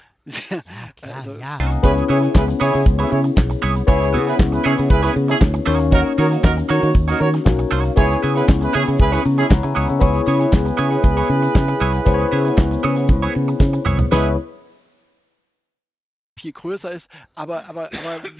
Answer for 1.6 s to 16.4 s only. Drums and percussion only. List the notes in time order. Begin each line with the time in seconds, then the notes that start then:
1.70 closed hi-hat, shaker
1.83 kick, closed hi-hat, shaker
1.97 closed hi-hat, shaker
2.10 open hi-hat
2.23 closed hi-hat, shaker
2.35 kick, snare, clap, shaker
2.49 closed hi-hat, shaker
2.59 open hi-hat, shaker
2.74 closed hi-hat, shaker
2.86 kick, closed hi-hat, shaker
2.99 closed hi-hat, shaker
3.12 open hi-hat
3.25 closed hi-hat, shaker
3.37 kick, snare, clap, shaker
3.50 closed hi-hat, shaker
3.62 open hi-hat, shaker
3.76 closed hi-hat, shaker
3.88 kick, closed hi-hat, shaker
4.02 closed hi-hat, shaker
4.14 open hi-hat
4.28 closed hi-hat, shaker
4.39 kick, snare, clap, shaker
4.53 closed hi-hat, shaker
4.63 open hi-hat, shaker
4.77 closed hi-hat, shaker
4.89 kick, closed hi-hat, shaker
5.03 closed hi-hat, shaker
5.16 open hi-hat
5.29 snare, closed hi-hat, shaker
5.41 kick, snare, clap, shaker
5.54 closed hi-hat, shaker
5.65 open hi-hat, shaker
5.80 closed hi-hat, shaker
5.92 kick, closed hi-hat, shaker
6.06 closed hi-hat, shaker
6.18 open hi-hat
6.32 closed hi-hat, shaker
6.44 kick, snare, clap, shaker
6.57 closed hi-hat, shaker
6.68 open hi-hat, shaker
6.83 closed hi-hat, shaker
6.94 kick, closed hi-hat, shaker
7.08 closed hi-hat, shaker
7.20 open hi-hat
7.34 snare, closed hi-hat, shaker
7.46 kick, snare, clap, shaker
7.59 closed hi-hat, shaker
7.70 open hi-hat, shaker
7.84 closed hi-hat, shaker
7.97 kick, closed hi-hat, shaker
8.11 closed hi-hat, shaker
8.22 open hi-hat, shaker
8.36 closed hi-hat, shaker
8.47 kick, snare, clap, shaker
8.62 closed hi-hat, shaker
8.72 open hi-hat, shaker
8.86 closed hi-hat, shaker
8.98 kick, closed hi-hat, shaker
9.12 closed hi-hat, shaker
9.24 open hi-hat, shaker
9.39 snare, closed hi-hat, shaker
9.50 kick, snare, clap, shaker
9.63 closed hi-hat, shaker
9.75 open hi-hat, shaker
9.88 closed hi-hat, shaker
10.01 kick, closed hi-hat, shaker
10.15 closed hi-hat, shaker
10.26 open hi-hat, shaker
10.41 closed hi-hat, shaker
10.52 kick, snare, clap, shaker
10.66 closed hi-hat, shaker
10.79 open hi-hat
10.91 closed hi-hat, shaker
11.03 kick, closed hi-hat, shaker
11.17 closed hi-hat, shaker
11.30 open hi-hat
11.43 closed hi-hat, shaker
11.55 kick, snare, clap, shaker
11.68 closed hi-hat, shaker
11.82 open hi-hat
11.94 closed hi-hat, shaker
12.06 kick, closed hi-hat, shaker
12.20 closed hi-hat, shaker
12.32 open hi-hat, shaker
12.46 closed hi-hat, shaker
12.58 kick, snare, clap, shaker
12.71 closed hi-hat, shaker
12.84 open hi-hat
12.97 closed hi-hat, shaker
13.08 kick, closed hi-hat, shaker
13.22 closed hi-hat, shaker
13.35 open hi-hat
13.48 closed hi-hat, shaker
13.60 kick, snare, shaker
13.74 shaker
13.86 mid tom
13.99 floor tom, shaker
14.11 snare, crash, shaker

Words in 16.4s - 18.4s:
viel größer ist. Aber, aber, aber